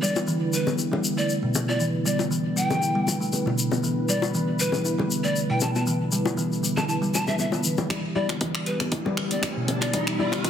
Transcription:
Already playing: analog synth pad D3 B3 E4 B4
0.01 kalimba G3, pan flute D5, shaker
0.15 high bongo, shaker
0.27 kalimba E3, shaker
0.53 kalimba G3, pan flute B4, shaker
0.67 low bongo, shaker
0.78 kalimba E4, shaker
0.92 kalimba G3, low bongo
1.04 shaker
1.17 kalimba A3, pan flute D5, shaker
1.29 shaker
1.43 kalimba B2
1.55 low bongo, shaker
1.68 kalimba B3, pan flute D5, high bongo, shaker
1.80 kalimba E3, shaker
2.05 kalimba G3, pan flute D5, shaker
2.19 high bongo, shaker
2.31 kalimba E3, shaker
2.56 kalimba G3, pan flute G5, shaker
2.70 low bongo, shaker
2.82 kalimba E4, shaker
2.95 kalimba G3
3.07 high bongo, low bongo, shaker
3.20 kalimba A3, shaker
3.33 low bongo, shaker
3.46 kalimba B2, high bongo
3.58 shaker
3.71 kalimba B3, high bongo, low bongo, shaker
3.83 kalimba E3, shaker
4.09 kalimba G3, pan flute D5, shaker
4.22 high bongo, shaker
4.34 kalimba E3, shaker
4.60 kalimba G3, pan flute B4, shaker
4.72 low bongo, shaker
4.85 kalimba E4, shaker
4.98 kalimba G3, low bongo
5.11 shaker
5.24 kalimba A3, pan flute D5, shaker
5.36 shaker
5.50 kalimba B2, pan flute G5
5.60 pan flute A5, low bongo, shaker
5.75 kalimba B3, pan flute A5, high bongo, shaker
5.87 kalimba E3, shaker
6.12 kalimba G3, shaker
6.26 high bongo, shaker
6.37 kalimba E3, shaker
6.52 shaker
6.63 kalimba G3, shaker
6.77 pan flute A5, low bongo, shaker
6.88 kalimba E4, pan flute A5, shaker
7.02 kalimba G3, shaker
7.14 pan flute A5, high bongo, low bongo, shaker
7.27 kalimba G3, pan flute E5, low bongo, shaker
7.39 pan flute E5, low bongo, shaker
7.52 kalimba B3, high bongo, shaker
7.64 kalimba E3, shaker
7.77 kalimba G3, high bongo, low bongo, shaker
7.90 analog synth pad D3 B3 E4 G4, kalimba E3, felt piano G3 E4 D5, finger snap, kick, closed hi-hat, riser
8.15 felt piano G3 E4 D5, kalimba G3, pan flute D5
8.29 finger snap, closed hi-hat, mid tom, high bongo
8.41 kalimba E3, kick, closed hi-hat
8.55 finger snap
8.66 kalimba G3, pan flute B4, closed hi-hat
8.80 finger snap, closed hi-hat, low bongo
8.92 kalimba E4, kick, closed hi-hat, mid tom
9.05 felt piano G3 E4 D5, kalimba G3, low bongo
9.17 finger snap, low bongo
9.31 kalimba A3, pan flute D5, closed hi-hat
9.43 finger snap, kick, closed hi-hat
9.56 kalimba B2
9.68 closed hi-hat, low bongo
9.81 kalimba B3, pan flute D5, finger snap, closed hi-hat, high bongo
9.93 kalimba E3, felt piano G3 E4 D5, kick, closed hi-hat
10.07 finger snap
10.19 kalimba G3, felt piano G3 E4 D5, pan flute D5
10.32 finger snap, closed hi-hat, mid tom, high bongo
10.44 kalimba E3, kick, closed hi-hat

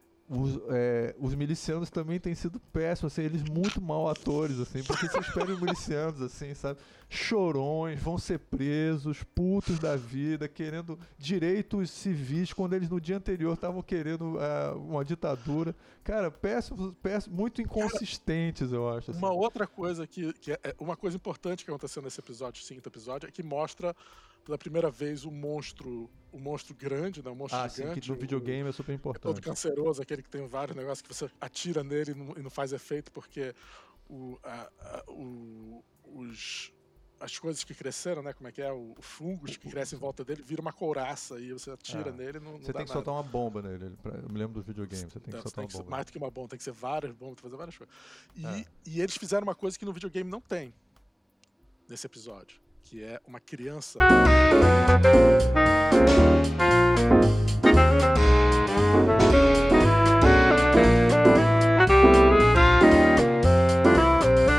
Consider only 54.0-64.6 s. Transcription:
54.00 tenor saxophone F#4
54.09 upright bass C2, grand piano F#3 A#3 C4 D#4 F#4, open hi-hat
54.25 tenor saxophone D#4, kick, crash
54.50 grand piano G#3 A3 C#4 D#4 F4, tenor saxophone C#4, muted upright bass stroke, open hi-hat
54.61 upright bass F2, baritone saxophone B2, tenor saxophone B3, open hi-hat
54.87 upright bass F2, baritone saxophone B2, tenor saxophone B3, cross-stick, closed hi-hat
55.03 baritone saxophone C3, tenor saxophone C4, open hi-hat
55.13 upright bass A#1, grand piano G#3 A#3 C4 C#4 F4, open hi-hat
55.39 upright bass B1, closed hi-hat
55.54 baritone saxophone D#3, tenor saxophone D#4
55.65 upright bass F1, open hi-hat
55.92 baritone saxophone C3, grand piano G#3 A#3 C4 C#4 F4, tenor saxophone C4, cross-stick, closed hi-hat
55.99 upright bass C2
56.07 upright bass D2, baritone saxophone C#3, tenor saxophone C#4, snare, ride
56.17 upright bass D#2, grand piano G3 A#3 C#4 D#4 F4
56.44 closed hi-hat
56.59 baritone saxophone F3, tenor saxophone F4, open hi-hat
56.68 upright bass A#1, open hi-hat
56.95 baritone saxophone A#2, tenor saxophone A#3, cross-stick, closed hi-hat
57.10 upright bass G1, grand piano G#3 A#3 C4 D#4 F4
57.20 upright bass G#1, open hi-hat
57.48 closed hi-hat
57.63 baritone saxophone D#3, grand piano G#3 A#3 C4 D#4 F4, tenor saxophone D#4, open hi-hat
57.73 upright bass D#2, baritone saxophone C3, open hi-hat
57.77 tenor saxophone C4
57.90 baritone saxophone C#3, tenor saxophone C#4
58.00 baritone saxophone C3, tenor saxophone C4, cross-stick, closed hi-hat
58.15 baritone saxophone G#2, tenor saxophone G#3, kick, crash
58.25 upright bass B1
58.52 closed hi-hat
58.66 baritone saxophone G#2, tenor saxophone G#3, muted upright bass stroke, open hi-hat
58.77 upright bass F#1, open hi-hat
58.93 grand piano A3 B3 C#4 D#4 F#4
59.06 baritone saxophone A2, tenor saxophone A3
59.12 upright bass A1
59.19 upright bass F#1, grand piano G#3 B3 D#4 E4 F#4, snare
59.29 upright bass E1, baritone saxophone C#3, tenor saxophone C#4, kick, crash
59.55 closed hi-hat
59.70 baritone saxophone D#3, grand piano G#3 B3 D#4 E4 F#4, tenor saxophone D#4, open hi-hat
59.80 upright bass G#1, baritone saxophone E3, open hi-hat
59.85 tenor saxophone E4
60.06 cross-stick, closed hi-hat
60.21 baritone saxophone F#3, grand piano A3 B3 C#4 D4 G#4, kick, crash
60.25 tenor saxophone F#4
60.33 upright bass B1
60.50 baritone saxophone D3, tenor saxophone D4
60.58 closed hi-hat
60.73 baritone saxophone A#2, grand piano F3 G#3 A#3 D4 E4, open hi-hat
60.77 tenor saxophone A#3
60.83 upright bass A#1, open hi-hat
61.09 baritone saxophone D3, tenor saxophone D4, cross-stick, closed hi-hat
61.25 grand piano G3 A3 B3 C4 E4, open hi-hat
61.35 upright bass A1, baritone saxophone E3, tenor saxophone E4, open hi-hat
61.61 closed hi-hat
61.77 baritone saxophone F#3, tenor saxophone F#4
61.87 upright bass C2, baritone saxophone G3, tenor saxophone G4, open hi-hat
62.03 grand piano G3 A3 B3 C4 E4
62.14 cross-stick, closed hi-hat
62.29 baritone saxophone G#3, tenor saxophone G#4
62.39 upright bass A#1, open hi-hat
62.54 baritone saxophone F3, tenor saxophone F4, kick, crash
62.81 baritone saxophone D#3, grand piano G3 A#3 C#4 D#4 F4, tenor saxophone D#4, open hi-hat
62.91 upright bass D#2, open hi-hat
63.17 baritone saxophone A#2, upright bass C3, tenor saxophone A#3, cross-stick, closed hi-hat
63.43 upright bass F2, baritone saxophone C3, tenor saxophone C4, open hi-hat
63.69 closed hi-hat
63.84 baritone saxophone D3, grand piano G3 A3 C4 E4 F4, tenor saxophone D4, open hi-hat
63.95 upright bass C2, baritone saxophone E3, tenor saxophone E4, open hi-hat
64.21 upright bass A#1, baritone saxophone C3, tenor saxophone C4, cross-stick, closed hi-hat
64.37 open hi-hat
64.46 upright bass B1, baritone saxophone D3, tenor saxophone D4, open hi-hat

